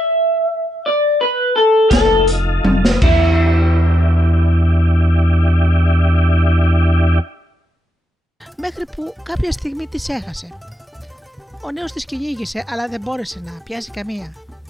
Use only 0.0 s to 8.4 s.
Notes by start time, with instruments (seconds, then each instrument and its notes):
Already playing: clean electric guitar E5
0.86 clean electric guitar D5
1.21 clean electric guitar B4
1.56 clean electric guitar A4
1.89 sub bass F1, tonewheel organ D#4 F4 A4, clean electric guitar A4, kick, closed hi-hat
1.93 snare
2.28 closed hi-hat
2.63 sub bass F1, high tom
2.85 snare
3.01 sub bass E2, tonewheel organ D4 E4 G4, clean electric guitar E4, kick, crash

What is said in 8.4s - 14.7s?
μέχρι που κάποια στιγμή τις έχασε. Ο νέος τη κυνήγησε, αλλά δεν μπόρεσε να πιάσει καμία.